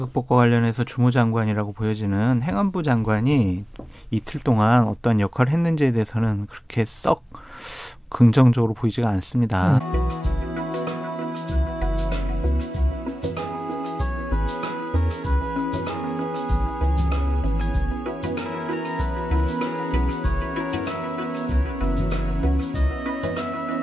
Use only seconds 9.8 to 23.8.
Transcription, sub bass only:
9.93 B1
10.24 F#1
11.49 C#2
11.81 F#1
12.44 C#2
12.75 C#2
14.31 G#1
14.93 E2
15.25 C#2
16.49 G#1
16.81 C#2
17.43 G#1
17.75 F#1
19.31 C#2
19.93 B1
20.24 F#1
21.49 C#2
21.81 F#1
22.43 C#2
22.74 C#2

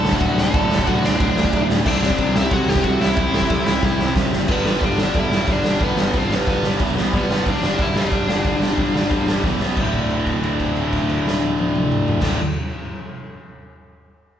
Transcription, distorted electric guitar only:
Already playing: D2 A2 D3
0.53 D2 A2 D3
1.85 C3 G3 C4
3.16 C3 G3 C4
4.48 G2 D3 G3
4.66 G2 D3 G3
4.82 G2 D3 G3
4.98 G2 D3 G3
5.14 G2 D3 G3
5.31 G2 D3 G3
5.47 G2 D3 G3
5.64 G2 D3 G3
5.80 G2 D3 G3
5.96 G2 D3 G3
6.13 G2 D3 G3
6.31 G2 D3 G3
6.47 G2 D3 G3
6.63 G2 D3 G3
6.80 E2 B2 E3
6.96 B2 F#3 B3
7.12 G2 D3 G3
7.30 G2 D3 G3
7.46 G2 D3 G3
7.62 G2 D3 G3
7.79 G2 D3 G3
7.95 G2 D3 G3
8.11 G2 D3 G3
8.29 G2 D3 G3
8.45 G2 D3 G3
8.60 G2 D3 G3
8.77 G2 D3 G3
8.93 G2 D3 G3
9.11 G2 D3 G3
9.28 G2 D3 G3
9.44 E2 B2 E3
9.61 B2 F#3 B3
9.77 D2 A2
9.81 D3
12.20 D2 A2 D3

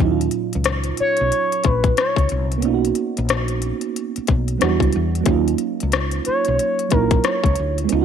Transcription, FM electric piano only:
Already playing: A#2 F#3
0.00 C#4 D#4
0.05 E4
0.11 F4
2.58 A#3 B3
2.63 C#4 D#4
2.68 F4
2.74 F#4
4.58 F#3 B3 D4 E4
4.63 G3 F#4
5.21 F#3 A#3
5.26 C#4 D#4
5.31 F4
6.89 F#3 A#3 C#4 D#4
6.94 E4
7.00 F4
7.84 G#3 B3
7.89 C#4 D#4
7.95 F4
8.01 F#4

